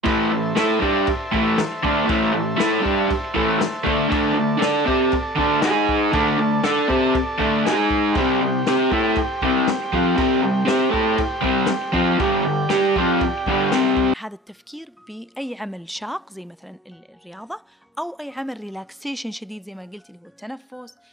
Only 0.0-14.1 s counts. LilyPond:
<<
  \new Staff \with { instrumentName = "Transistor combo organ" } { \time 4/4 \key a \minor \tempo 4 = 119 <c'' e'' a''>1~ | <c'' e'' a''>1 | <a' d'' a''>2. <gis' dis'' gis''>4 | <a' d'' a''>2. <gis' dis'' gis''>4 |
<g' c'' g''>1~ | <g' c'' g''>1 | <g' d'' g''>2. <g' c'' g''>4 | }
  \new Staff \with { instrumentName = "Overdriven electric guitar" } { \time 4/4 \key a \minor <a, e a>8 <a, e>8 <a e' a'>8 <g d' g'>8 r8 <a, e a>8 r8 <d a d'>8 | <a, e a>8 <a, e>8 <a e' a'>8 <g d' g'>8 r8 <a, e a>8 r8 <d a d'>8 | <d a d'>8 <d a>8 <d' a' d''>8 <c' g' c''>8 r8 <d a d'>8 <gis dis' gis'>4 | <d a d'>8 <d a>8 <d' a' d''>8 <c' g' c''>8 r8 <d a d'>8 <gis dis' gis'>4 |
<c g c'>8 <c g>8 <c' g' c''>8 <a e' a'>8 r8 <c g c'>8 r8 <f c' f'>8 | <c g c'>8 <c g>8 <c' g' c''>8 <a e' a'>8 r8 <c g c'>8 r8 <f c' f'>8 | <g, d g>8 <g, d>8 <g d' g'>8 <f c' f'>8 r8 <g, d g>8 <c g c'>4 | }
  \new DrumStaff \with { instrumentName = "Drums" } \drummode { \time 4/4 <cymc bd>4 <cymc sn>8 bd8 <cymc bd>8 bd8 <cymc sn>8 bd8 | <cymc bd>4 <cymc sn>8 bd8 <cymc bd>8 bd8 <cymc sn>8 bd8 | <cymc bd>4 <cymc sn>8 bd8 <cymc bd>8 bd8 <cymc sn>8 bd8 | <cymc bd>4 <cymc sn>8 bd8 <cymc bd>8 bd8 <cymc sn>8 bd8 |
<cymc bd>4 <cymc sn>8 bd8 <cymc bd>8 bd8 <cymc sn>8 bd8 | <cymc bd>4 <cymc sn>8 bd8 <cymc bd>8 bd8 <cymc sn>8 bd8 | <cymc bd>4 <cymc sn>8 bd8 <cymc bd>8 bd8 <cymc sn>8 bd8 | }
>>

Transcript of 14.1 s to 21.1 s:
هذا التفكير بأي عمل شاق زي مثلا الرياضة أو أي عمل relaxation شديد زي ما قلت اللي هو التنفس